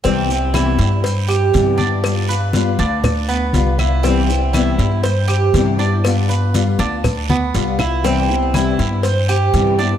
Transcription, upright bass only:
X:1
M:4/4
L:1/8
Q:1/4=120
K:C
V:1 name="Upright bass" clef=bass
C,,3 G,,3 G,,2- | G,,3 D,,3 C,,2- | C,,3 G,,3 G,,2- | G,,3 D,,3 C,,2- |
C,,3 G,,3 G,,2 |]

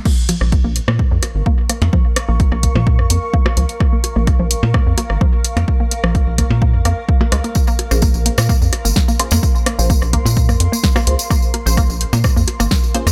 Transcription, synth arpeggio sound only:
X:1
M:4/4
L:1/16
Q:1/4=128
K:Bbm
V:1 name="Synth arpeggio sound"
B, z F, z2 B, z B, z F, z2 B, z B, z | F, z2 B, z B, z F, z2 B, z B, z F, z | z B, z B, z F, z2 B, z B, z F, z2 B, | z B, z F, z2 B, z B, z B, z2 B, A, B, |
z B, z2 B, z B, z B, z2 B, z B, z B, | z2 B, z B, z B, z2 B, z B, z B, z2 | B, z B, z B, z2 B, z B, z B, z2 B, z |]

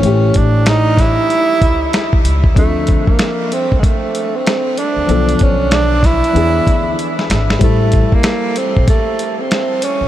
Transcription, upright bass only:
X:1
M:4/4
L:1/16
Q:"Swing 16ths" 1/4=95
K:Aphr
V:1 name="Upright bass" clef=bass
A,,,2 A,,,4- A,,, z3 ^C,,2 z2 C,,2 | D,,3 z4 C,, z6 z D,, | =B,,,2 B,,,4- B,,, z E,,2 D,,2 z2 ^G,,,2 | A,,,3 z4 B,,, z6 z B,,, |]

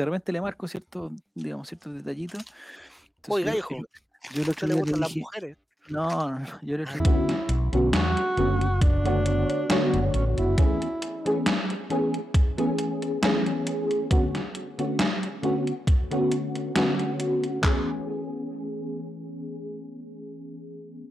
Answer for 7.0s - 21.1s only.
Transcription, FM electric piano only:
X:1
M:4/4
L:1/16
Q:"Swing 16ths" 1/4=68
K:A
V:1 name="FM electric piano"
[D,A,B,CF] z2 [D,A,B,CF] z2 [D,A,B,CF] z2 [D,A,B,Fc]3 [D,A,B,Fc]4 | [E,A,B,CG] z2 [E,A,B,CG] z2 [E,A,B,CG] z2 [E,A,B,CG]3 [E,A,B,CG]4 | [D,A,B,CF] z2 [D,A,B,CF] z2 [D,A,B,CF] z2 [D,A,B,CF]3 [D,A,B,CF]4 | [E,A,B,CG]16 |]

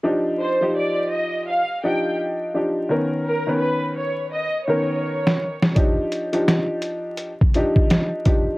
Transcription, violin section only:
X:1
M:4/4
L:1/8
Q:"Swing 16ths" 1/4=84
K:Eb
V:1 name="Violin section"
z c d e f g z2 | z ^A =B ^c ^d c3 | z8 |]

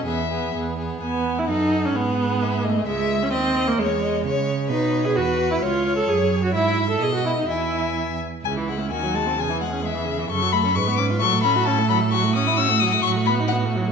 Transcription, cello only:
X:1
M:2/4
L:1/8
Q:1/4=130
K:E
V:1 name="Cello" clef=bass
E,,2 E,,2 | E,,2 F,,2 | G,,4 | C,,2 _E,,2 |
E,,2 C,2 | B,,2 E,,2 | C,,2 F,,2 | G,,2 B,,2 |
E,,3 z | [K:C#m] C,,2 D,,2 | E,,4 | F,,2 G,,2 |
A,,4- | [K:F#dor] A,,4 | A,,4 |]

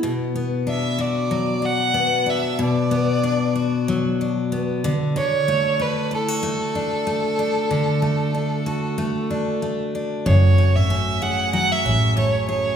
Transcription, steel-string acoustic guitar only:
X:1
M:4/4
L:1/16
Q:"Swing 16ths" 1/4=94
K:Dlyd
V:1 name="Steel-string acoustic guitar"
B,,2 B,2 D2 F2 F,2 D2 B,2 D2 | B,,2 B,2 D2 F2 F,2 D2 B,2 D,2 | D,2 A,2 D2 E F A,2 D2 A,2 D2 | D,2 A,2 D2 F2 A,2 D2 A,2 D2 |
F,,2 A,2 C2 G2 F,2 C2 A,2 G2 |]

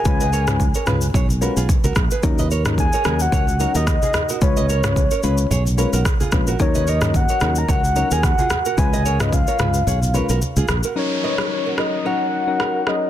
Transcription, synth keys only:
X:1
M:4/4
L:1/16
Q:"Swing 16ths" 1/4=110
K:Ebm
V:1 name="Synth keys"
[A,DFc] z2 [A,DFc] z2 [A,DFc] z3 [A,DFc] z4 z | [G,DEB] z2 [G,DEB] z2 [G,DEB] z3 [G,DEB] z4 z | [A,DFc] z2 [A,DFc] z2 [A,DFc] z3 [A,DFc] z3 [A,DFc] z | [G,DEB] z2 [G,DEB] z2 [G,DEB] z3 [G,DEB] z4 z |
[A,DFc] z2 [A,DFc] z2 [A,DFc] z3 [A,DFc] z4 z | [G,DEB]3 [G,DEB]3 [G,DEB]2 [G,DEB]3 [G,DEB]3 [G,DEB]2 |]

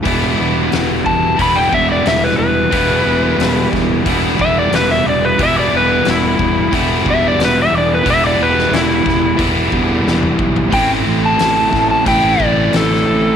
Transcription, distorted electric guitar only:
X:1
M:4/4
L:1/8
Q:1/4=90
K:Em
V:1 name="Distorted electric guitar"
[E,G,B,E]4 [E,G,B,E]4 | [E,G,B,E]4 [E,G,B,E]4 | [E,G,B,E]4 [E,G,B,E]4 | [E,G,B,E]4 [E,G,B,E]4 |
[A,,E,A,CE]4 [A,,E,A,CE]4 |]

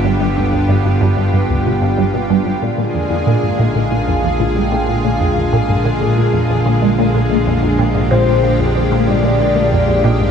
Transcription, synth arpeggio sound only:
X:1
M:4/4
L:1/16
Q:1/4=93
K:Bbmix
V:1 name="Synth arpeggio sound" clef=bass
G,, G,, D,, D,, G,, G,, G,, G,, G,, D,, =B,, G,, G,, B,, G,, G,, | B,, B,, F,, F,, B,, A,, B,, B,, B,, F,, F,, B,, A,, B,, B,, B,, | F,, F,, B,, A,, B,, B,, B,, F,, F,, B,, A,, B,, B,, B,, F,, F,, | B,, A,, B,, B,, B,, F,, F,, B,, A,, B,, B,, B,, F,, F,, B,, A,, |]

